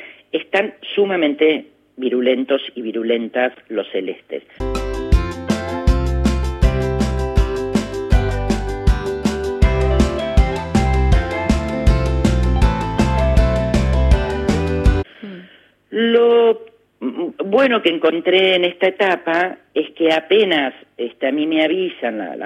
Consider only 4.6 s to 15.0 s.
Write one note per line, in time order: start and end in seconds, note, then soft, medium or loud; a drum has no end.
4.60 4.96 G1 medium
4.60 4.74 C4 soft
4.60 4.76 E4 medium
4.60 4.75 G4 medium
4.60 5.11 C5 medium
4.60 5.12 E5 medium
4.60 5.13 G5 medium
4.75 4.93 G3 medium
4.75 4.94 C4 medium
4.75 4.94 E4 medium
4.75 4.92 G4 medium
4.75 cross-stick loud
4.75 closed hi-hat medium
4.93 5.12 C4 soft
4.93 5.13 E4 soft
4.93 5.12 G4 soft
4.93 closed hi-hat medium
5.12 5.71 F2 medium
5.12 5.31 F3 medium
5.12 5.31 C4 medium
5.12 5.31 F4 medium
5.12 5.30 A4 medium
5.12 kick loud
5.12 closed hi-hat medium
5.31 5.50 C4 soft
5.31 5.51 F4 medium
5.31 5.50 A4 medium
5.31 closed hi-hat medium
5.49 5.69 F3 medium
5.49 5.69 C4 medium
5.49 5.69 F4 medium
5.49 6.61 C5 medium
5.49 5.70 E5 medium
5.49 5.76 G5 medium
5.49 snare loud
5.49 closed hi-hat medium
5.53 5.67 A4 medium
5.68 5.87 C4 soft
5.68 5.87 F4 soft
5.68 5.87 A4 medium
5.68 6.62 F5 medium
5.68 closed hi-hat medium
5.76 6.62 A5 medium
5.87 6.46 C2 medium
5.87 6.06 F3 medium
5.87 6.06 C4 medium
5.87 6.06 F4 medium
5.87 6.04 A4 medium
5.87 kick loud
5.87 closed hi-hat medium
6.05 6.24 C4 soft
6.05 6.25 F4 medium
6.05 6.24 A4 soft
6.05 closed hi-hat medium
6.24 6.43 F3 medium
6.24 6.44 C4 medium
6.24 6.43 F4 medium
6.24 6.42 A4 medium
6.24 snare loud
6.24 closed hi-hat medium
6.43 6.61 C4 soft
6.43 6.63 F4 medium
6.43 6.62 A4 medium
6.43 closed hi-hat medium
6.62 7.21 C2 medium
6.62 6.81 C3 medium
6.62 6.81 G3 medium
6.62 6.81 C4 medium
6.62 6.82 E4 medium
6.62 6.79 G4 loud
6.62 8.11 C5 medium
6.62 8.12 E5 medium
6.62 kick loud
6.62 closed hi-hat medium
6.66 8.13 G5 medium
6.80 6.99 C4 soft
6.80 7.00 E4 medium
6.80 6.99 G4 medium
6.80 closed hi-hat medium
6.99 7.18 G3 medium
6.99 7.19 C4 medium
6.99 7.18 E4 medium
6.99 7.16 G4 medium
6.99 snare medium
6.99 closed hi-hat medium
7.17 7.36 C4 soft
7.17 7.37 E4 medium
7.17 7.37 G4 medium
7.17 closed hi-hat medium
7.36 7.96 G1 medium
7.36 7.55 C3 medium
7.36 7.56 G3 medium
7.36 7.56 C4 medium
7.36 7.55 E4 medium
7.36 7.54 G4 loud
7.36 kick loud
7.36 closed hi-hat medium
7.55 7.73 C4 soft
7.55 7.74 E4 soft
7.55 7.74 G4 medium
7.55 closed hi-hat medium
7.73 7.93 G3 medium
7.73 7.94 C4 medium
7.73 7.92 E4 medium
7.73 7.91 G4 medium
7.73 snare loud
7.73 closed hi-hat medium
7.92 8.11 C4 soft
7.92 8.11 E4 soft
7.92 8.11 G4 medium
7.92 closed hi-hat medium
8.10 8.71 G1 medium
8.10 8.30 G2 medium
8.10 8.30 D3 medium
8.10 8.31 G3 medium
8.10 8.30 B3 medium
8.10 8.29 D4 medium
8.10 8.28 G4 loud
8.10 8.32 C5 medium
8.10 8.38 E5 medium
8.10 kick loud
8.10 closed hi-hat medium
8.15 9.62 G5 medium
8.29 8.47 G3 soft
8.29 8.48 B3 soft
8.29 8.49 D4 soft
8.29 8.49 G4 medium
8.29 9.61 B4 medium
8.29 closed hi-hat soft
8.38 9.61 D5 medium
8.48 8.68 G3 medium
8.48 8.68 B3 medium
8.48 8.67 D4 medium
8.48 8.66 G4 medium
8.48 snare loud
8.48 closed hi-hat medium
8.67 8.86 G3 soft
8.67 8.87 B3 soft
8.67 8.87 D4 medium
8.67 8.87 G4 medium
8.67 closed hi-hat medium
8.87 9.46 D2 medium
8.87 9.06 G2 medium
8.87 9.06 D3 medium
8.87 9.06 G3 medium
8.87 9.06 B3 medium
8.87 9.05 D4 medium
8.87 9.04 G4 medium
8.87 kick loud
8.87 closed hi-hat medium
9.05 9.22 G3 soft
9.05 9.23 B3 soft
9.05 9.24 D4 medium
9.05 9.24 G4 medium
9.05 closed hi-hat medium
9.23 9.43 G3 medium
9.23 9.43 B3 medium
9.23 9.43 D4 medium
9.23 9.42 G4 medium
9.23 snare loud
9.23 closed hi-hat medium
9.43 9.61 G3 soft
9.43 9.62 B3 medium
9.43 9.63 D4 soft
9.43 9.62 G4 soft
9.43 closed hi-hat medium
9.62 9.99 C2 medium
9.62 9.81 C3 medium
9.62 9.81 G3 medium
9.62 9.81 C4 medium
9.62 9.88 E4 medium
9.62 9.81 E4 medium
9.62 9.79 G4 loud
9.62 9.84 B4 medium
9.62 9.91 C5 loud
9.62 9.90 D5 medium
9.62 11.12 G5 medium
9.62 kick loud
9.62 ride medium
9.80 9.99 C4 soft
9.80 10.00 E4 soft
9.80 9.99 G4 medium
9.80 11.11 C5 medium
9.80 ride medium
9.90 10.17 F4 medium
9.90 10.18 D5 loud
9.90 11.12 E5 medium
9.99 10.36 D2 medium
9.99 10.18 G3 medium
9.99 10.19 C4 medium
9.99 10.19 E4 medium
9.99 10.17 G4 medium
9.99 snare loud
9.99 ride medium
10.18 10.37 C4 soft
10.18 10.38 E4 medium
10.18 10.37 G4 medium
10.18 10.37 E5 loud
10.18 ride medium
10.37 10.74 E2 medium
10.37 10.56 C3 medium
10.37 10.56 G3 medium
10.37 10.56 C4 medium
10.37 10.57 E4 medium
10.37 10.55 G4 medium
10.37 10.51 C5 medium
10.37 10.52 G5 loud
10.37 kick loud
10.37 ride medium
10.53 10.75 G4 medium
10.53 10.55 G#5 medium
10.53 10.61 A5 loud
10.53 ride medium
10.58 10.75 C4 soft
10.58 10.76 E4 medium
10.58 10.63 C5 medium
10.75 11.11 C2 loud
10.75 10.94 G3 medium
10.75 10.94 C4 medium
10.75 10.94 E4 medium
10.75 10.92 G4 medium
10.75 11.11 C5 medium
10.75 11.12 G5 loud
10.75 snare loud
10.75 ride medium
10.93 11.13 C4 soft
10.93 11.13 E4 soft
10.93 11.12 G4 medium
10.93 ride medium
11.12 11.48 F2 medium
11.12 11.31 F3 medium
11.12 11.32 C4 medium
11.12 11.32 F4 medium
11.12 11.19 A4 medium
11.12 11.30 A4 medium
11.12 12.61 C5 medium
11.12 11.17 F5 loud
11.12 11.40 G5 medium
11.12 kick loud
11.12 ride medium
11.31 11.49 C4 soft
11.31 12.40 E4 medium
11.31 11.51 F4 soft
11.31 11.50 A4 medium
11.31 12.39 C5 loud
11.31 ride medium
11.40 12.62 A5 medium
11.49 11.86 D2 loud
11.49 11.68 F3 medium
11.49 11.69 C4 medium
11.49 11.69 F4 medium
11.49 11.68 A4 medium
11.49 snare loud
11.49 ride medium
11.68 11.87 F4 soft
11.68 11.87 A4 medium
11.68 ride medium
11.73 11.87 C4 soft
11.87 12.23 C2 medium
11.87 12.06 F3 loud
11.87 12.06 C4 loud
11.87 12.06 F4 medium
11.87 12.05 A4 loud
11.87 kick loud
11.87 ride medium
12.06 12.25 C4 soft
12.06 12.26 F4 medium
12.06 12.25 A4 medium
12.06 ride medium
12.25 12.61 B1 loud
12.25 12.43 F3 medium
12.25 12.44 C4 medium
12.25 12.43 F4 medium
12.25 12.42 A4 medium
12.25 snare loud
12.25 ride loud
12.43 12.62 C4 soft
12.43 12.63 F4 medium
12.43 12.62 A4 medium
12.43 ride medium
12.56 12.62 G5 medium
12.62 12.98 A1 medium
12.62 12.80 A2 medium
12.62 12.81 E3 medium
12.62 12.81 A3 medium
12.62 12.81 C4 medium
12.62 12.80 E4 medium
12.62 12.79 A4 medium
12.62 12.97 C5 medium
12.62 12.97 A5 loud
12.62 kick loud
12.62 ride medium
12.81 12.97 A3 soft
12.81 12.99 C4 soft
12.81 13.00 E4 medium
12.81 12.99 A4 medium
12.81 ride medium
12.98 13.36 C2 medium
12.98 13.17 A3 medium
12.98 13.18 C4 medium
12.98 13.18 E4 medium
12.98 13.16 A4 medium
12.98 14.10 C5 medium
12.98 13.17 C5 medium
12.98 13.19 F5 medium
12.98 13.18 A5 loud
12.98 14.11 A5 medium
12.98 snare loud
12.98 ride medium
13.17 13.36 A3 soft
13.17 13.37 C4 medium
13.17 13.37 E4 soft
13.17 13.36 G4 medium
13.17 13.36 A4 medium
13.17 13.34 E5 loud
13.17 14.10 E5 medium
13.17 ride medium
13.35 13.73 B1 medium
13.35 13.55 A2 medium
13.35 13.56 E3 medium
13.35 13.56 A3 medium
13.35 13.56 C4 medium
13.35 13.56 E4 medium
13.35 13.72 A4 medium
13.35 13.54 A4 loud
13.35 13.73 E5 loud
13.35 kick loud
13.35 ride medium
13.56 13.73 A3 soft
13.56 13.74 C4 soft
13.56 13.75 E4 soft
13.56 13.74 A4 medium
13.56 ride medium
13.74 14.10 C2 loud
13.74 13.93 A3 medium
13.74 13.93 C4 medium
13.74 13.93 E4 medium
13.74 13.92 A4 medium
13.74 13.91 D5 medium
13.74 snare loud
13.74 ride medium
13.91 14.10 E4 medium
13.91 14.12 E4 soft
13.91 14.12 A4 medium
13.91 14.10 C5 medium
13.91 ride medium
13.95 14.12 A3 soft
13.95 14.12 C4 soft
14.11 14.48 D2 medium
14.11 14.30 G2 medium
14.11 14.30 D3 medium
14.11 14.30 G3 medium
14.11 14.30 B3 medium
14.11 14.30 D4 loud
14.11 14.47 G4 medium
14.11 14.29 G4 loud
14.11 14.31 C5 medium
14.11 14.49 D5 loud
14.11 14.37 E5 medium
14.11 14.38 A5 medium
14.11 kick loud
14.11 ride medium
14.30 14.46 G3 soft
14.30 14.48 B3 soft
14.30 14.49 D4 soft
14.30 14.49 G4 medium
14.30 15.04 B4 medium
14.30 ride medium
14.37 15.04 D5 medium
14.37 15.04 G5 medium
14.48 14.85 E2 medium
14.48 14.67 G3 medium
14.48 14.67 B3 medium
14.48 14.66 D4 medium
14.48 15.04 D4 medium
14.48 14.65 G4 medium
14.48 15.04 B4 medium
14.48 snare loud
14.48 ride medium
14.66 14.84 G3 soft
14.66 14.85 B3 medium
14.66 14.85 D4 soft
14.66 14.85 G4 medium
14.66 ride medium
14.84 15.04 F2 medium
14.84 15.04 G2 medium
14.84 15.04 D3 medium
14.84 15.04 G3 medium
14.84 15.03 B3 medium
14.84 15.02 D4 medium
14.84 15.01 G4 medium
14.84 kick loud
14.84 ride medium